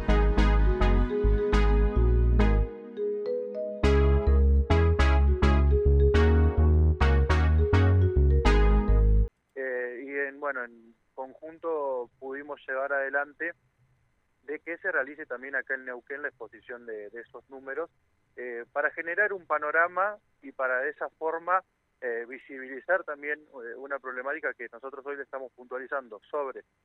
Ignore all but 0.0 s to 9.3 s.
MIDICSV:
0, 0, Header, 1, 5, 480
1, 0, Start_track
1, 0, Tempo, 576923
1, 1270, Time_signature, 4, 2, 24, 8
1, 7721, End_track
2, 0, Start_track
2, 0, Title_t, "Marimba"
2, 0, Program_c, 0, 12
2, 69, Note_on_c, 0, 68, 75
2, 153, Note_off_c, 0, 68, 0
2, 550, Note_on_c, 0, 66, 79
2, 634, Note_off_c, 0, 66, 0
2, 912, Note_on_c, 0, 68, 78
2, 995, Note_off_c, 0, 68, 0
2, 1150, Note_on_c, 0, 68, 72
2, 1234, Note_off_c, 0, 68, 0
2, 1269, Note_on_c, 0, 68, 98
2, 1353, Note_off_c, 0, 68, 0
2, 1629, Note_on_c, 0, 66, 77
2, 1713, Note_off_c, 0, 66, 0
2, 1990, Note_on_c, 0, 70, 77
2, 2074, Note_off_c, 0, 70, 0
2, 2470, Note_on_c, 0, 68, 78
2, 2554, Note_off_c, 0, 68, 0
2, 2711, Note_on_c, 0, 71, 83
2, 2795, Note_off_c, 0, 71, 0
2, 2951, Note_on_c, 0, 75, 68
2, 3034, Note_off_c, 0, 75, 0
2, 3192, Note_on_c, 0, 68, 106
2, 3275, Note_off_c, 0, 68, 0
2, 3551, Note_on_c, 0, 70, 78
2, 3634, Note_off_c, 0, 70, 0
2, 3912, Note_on_c, 0, 68, 77
2, 3995, Note_off_c, 0, 68, 0
2, 4392, Note_on_c, 0, 66, 68
2, 4475, Note_off_c, 0, 66, 0
2, 4750, Note_on_c, 0, 68, 81
2, 4834, Note_off_c, 0, 68, 0
2, 4991, Note_on_c, 0, 68, 80
2, 5075, Note_off_c, 0, 68, 0
2, 5112, Note_on_c, 0, 68, 92
2, 5195, Note_off_c, 0, 68, 0
2, 5470, Note_on_c, 0, 66, 72
2, 5554, Note_off_c, 0, 66, 0
2, 5828, Note_on_c, 0, 70, 96
2, 5913, Note_off_c, 0, 70, 0
2, 6310, Note_on_c, 0, 68, 76
2, 6394, Note_off_c, 0, 68, 0
2, 6670, Note_on_c, 0, 66, 80
2, 6754, Note_off_c, 0, 66, 0
2, 6910, Note_on_c, 0, 70, 82
2, 6994, Note_off_c, 0, 70, 0
2, 7030, Note_on_c, 0, 68, 92
2, 7114, Note_off_c, 0, 68, 0
2, 7388, Note_on_c, 0, 70, 77
2, 7473, Note_off_c, 0, 70, 0
2, 7721, End_track
3, 0, Start_track
3, 0, Title_t, "Synth stab"
3, 0, Program_c, 1, 62
3, 67, Note_on_c, 1, 56, 79
3, 68, Note_on_c, 1, 59, 72
3, 71, Note_on_c, 1, 63, 73
3, 71, Note_on_c, 1, 68, 86
3, 210, Note_off_c, 1, 56, 0
3, 210, Note_off_c, 1, 59, 0
3, 211, Note_off_c, 1, 63, 0
3, 212, Note_off_c, 1, 68, 0
3, 309, Note_on_c, 1, 56, 96
3, 310, Note_on_c, 1, 59, 84
3, 311, Note_on_c, 1, 63, 85
3, 313, Note_on_c, 1, 68, 101
3, 450, Note_off_c, 1, 56, 0
3, 451, Note_off_c, 1, 59, 0
3, 452, Note_off_c, 1, 63, 0
3, 453, Note_off_c, 1, 68, 0
3, 668, Note_on_c, 1, 56, 77
3, 670, Note_on_c, 1, 59, 71
3, 672, Note_on_c, 1, 63, 68
3, 673, Note_on_c, 1, 68, 81
3, 810, Note_off_c, 1, 56, 0
3, 811, Note_off_c, 1, 59, 0
3, 812, Note_off_c, 1, 63, 0
3, 813, Note_off_c, 1, 68, 0
3, 1267, Note_on_c, 1, 56, 91
3, 1269, Note_on_c, 1, 59, 87
3, 1271, Note_on_c, 1, 63, 84
3, 1272, Note_on_c, 1, 68, 104
3, 1710, Note_off_c, 1, 56, 0
3, 1711, Note_off_c, 1, 59, 0
3, 1712, Note_off_c, 1, 63, 0
3, 1713, Note_off_c, 1, 68, 0
3, 1987, Note_on_c, 1, 56, 79
3, 1988, Note_on_c, 1, 59, 69
3, 1990, Note_on_c, 1, 63, 70
3, 1992, Note_on_c, 1, 68, 86
3, 2129, Note_off_c, 1, 56, 0
3, 2130, Note_off_c, 1, 59, 0
3, 2131, Note_off_c, 1, 63, 0
3, 2132, Note_off_c, 1, 68, 0
3, 3187, Note_on_c, 1, 56, 95
3, 3189, Note_on_c, 1, 61, 85
3, 3191, Note_on_c, 1, 64, 85
3, 3192, Note_on_c, 1, 68, 105
3, 3630, Note_off_c, 1, 56, 0
3, 3631, Note_off_c, 1, 61, 0
3, 3632, Note_off_c, 1, 64, 0
3, 3633, Note_off_c, 1, 68, 0
3, 3908, Note_on_c, 1, 56, 78
3, 3909, Note_on_c, 1, 61, 73
3, 3911, Note_on_c, 1, 64, 77
3, 3912, Note_on_c, 1, 68, 88
3, 4050, Note_off_c, 1, 56, 0
3, 4051, Note_off_c, 1, 61, 0
3, 4051, Note_off_c, 1, 64, 0
3, 4052, Note_off_c, 1, 68, 0
3, 4148, Note_on_c, 1, 56, 100
3, 4151, Note_on_c, 1, 61, 89
3, 4152, Note_on_c, 1, 64, 90
3, 4154, Note_on_c, 1, 68, 104
3, 4290, Note_off_c, 1, 56, 0
3, 4292, Note_off_c, 1, 61, 0
3, 4292, Note_off_c, 1, 64, 0
3, 4293, Note_off_c, 1, 68, 0
3, 4508, Note_on_c, 1, 56, 81
3, 4510, Note_on_c, 1, 61, 72
3, 4511, Note_on_c, 1, 64, 74
3, 4513, Note_on_c, 1, 68, 93
3, 4650, Note_off_c, 1, 56, 0
3, 4651, Note_off_c, 1, 61, 0
3, 4652, Note_off_c, 1, 64, 0
3, 4653, Note_off_c, 1, 68, 0
3, 5107, Note_on_c, 1, 58, 95
3, 5109, Note_on_c, 1, 61, 87
3, 5111, Note_on_c, 1, 63, 84
3, 5113, Note_on_c, 1, 66, 103
3, 5550, Note_off_c, 1, 58, 0
3, 5551, Note_off_c, 1, 61, 0
3, 5552, Note_off_c, 1, 63, 0
3, 5553, Note_off_c, 1, 66, 0
3, 5827, Note_on_c, 1, 58, 81
3, 5828, Note_on_c, 1, 61, 77
3, 5830, Note_on_c, 1, 63, 75
3, 5832, Note_on_c, 1, 66, 93
3, 5970, Note_off_c, 1, 58, 0
3, 5970, Note_off_c, 1, 61, 0
3, 5971, Note_off_c, 1, 63, 0
3, 5972, Note_off_c, 1, 66, 0
3, 6067, Note_on_c, 1, 58, 99
3, 6069, Note_on_c, 1, 61, 92
3, 6071, Note_on_c, 1, 63, 93
3, 6073, Note_on_c, 1, 66, 107
3, 6210, Note_off_c, 1, 58, 0
3, 6211, Note_off_c, 1, 61, 0
3, 6212, Note_off_c, 1, 63, 0
3, 6213, Note_off_c, 1, 66, 0
3, 6428, Note_on_c, 1, 58, 79
3, 6430, Note_on_c, 1, 61, 77
3, 6431, Note_on_c, 1, 63, 77
3, 6433, Note_on_c, 1, 66, 88
3, 6570, Note_off_c, 1, 58, 0
3, 6571, Note_off_c, 1, 61, 0
3, 6572, Note_off_c, 1, 63, 0
3, 6573, Note_off_c, 1, 66, 0
3, 7028, Note_on_c, 1, 56, 99
3, 7029, Note_on_c, 1, 59, 89
3, 7031, Note_on_c, 1, 63, 88
3, 7033, Note_on_c, 1, 68, 107
3, 7471, Note_off_c, 1, 56, 0
3, 7471, Note_off_c, 1, 59, 0
3, 7472, Note_off_c, 1, 63, 0
3, 7473, Note_off_c, 1, 68, 0
3, 7721, End_track
4, 0, Start_track
4, 0, Title_t, "Ambient pad"
4, 0, Program_c, 2, 92
4, 0, Note_on_c, 2, 56, 74
4, 0, Note_on_c, 2, 59, 79
4, 0, Note_on_c, 2, 63, 88
4, 2197, Note_off_c, 2, 63, 0
4, 2201, Note_off_c, 2, 56, 0
4, 2201, Note_off_c, 2, 59, 0
4, 7721, End_track
5, 0, Start_track
5, 0, Title_t, "Analog synth bass"
5, 0, Program_c, 3, 38
5, 68, Note_on_c, 3, 32, 86
5, 255, Note_off_c, 3, 32, 0
5, 310, Note_on_c, 3, 32, 105
5, 588, Note_off_c, 3, 32, 0
5, 668, Note_on_c, 3, 30, 89
5, 854, Note_off_c, 3, 30, 0
5, 1030, Note_on_c, 3, 32, 94
5, 1123, Note_off_c, 3, 32, 0
5, 1270, Note_on_c, 3, 32, 98
5, 1548, Note_off_c, 3, 32, 0
5, 1630, Note_on_c, 3, 34, 90
5, 1989, Note_on_c, 3, 32, 103
5, 2002, Note_off_c, 3, 34, 0
5, 2175, Note_off_c, 3, 32, 0
5, 3191, Note_on_c, 3, 37, 102
5, 3469, Note_off_c, 3, 37, 0
5, 3551, Note_on_c, 3, 37, 106
5, 3829, Note_off_c, 3, 37, 0
5, 3912, Note_on_c, 3, 40, 100
5, 4097, Note_off_c, 3, 40, 0
5, 4152, Note_on_c, 3, 37, 98
5, 4430, Note_off_c, 3, 37, 0
5, 4511, Note_on_c, 3, 37, 96
5, 4789, Note_off_c, 3, 37, 0
5, 4871, Note_on_c, 3, 37, 101
5, 5056, Note_off_c, 3, 37, 0
5, 5110, Note_on_c, 3, 39, 114
5, 5388, Note_off_c, 3, 39, 0
5, 5471, Note_on_c, 3, 39, 106
5, 5749, Note_off_c, 3, 39, 0
5, 5830, Note_on_c, 3, 37, 90
5, 6016, Note_off_c, 3, 37, 0
5, 6069, Note_on_c, 3, 39, 101
5, 6348, Note_off_c, 3, 39, 0
5, 6428, Note_on_c, 3, 42, 100
5, 6707, Note_off_c, 3, 42, 0
5, 6790, Note_on_c, 3, 37, 93
5, 6975, Note_off_c, 3, 37, 0
5, 7029, Note_on_c, 3, 32, 105
5, 7308, Note_off_c, 3, 32, 0
5, 7390, Note_on_c, 3, 32, 109
5, 7668, Note_off_c, 3, 32, 0
5, 7721, End_track
0, 0, End_of_file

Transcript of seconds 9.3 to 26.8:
eh, y en bueno en conjunto pudimos llevar adelante de que se realice también acá en Neuquén la exposición de, de esos números eh, para generar un panorama y para de esa forma eh, visibilizar también eh, una problemática que nosotros hoy le estamos puntualizando sobre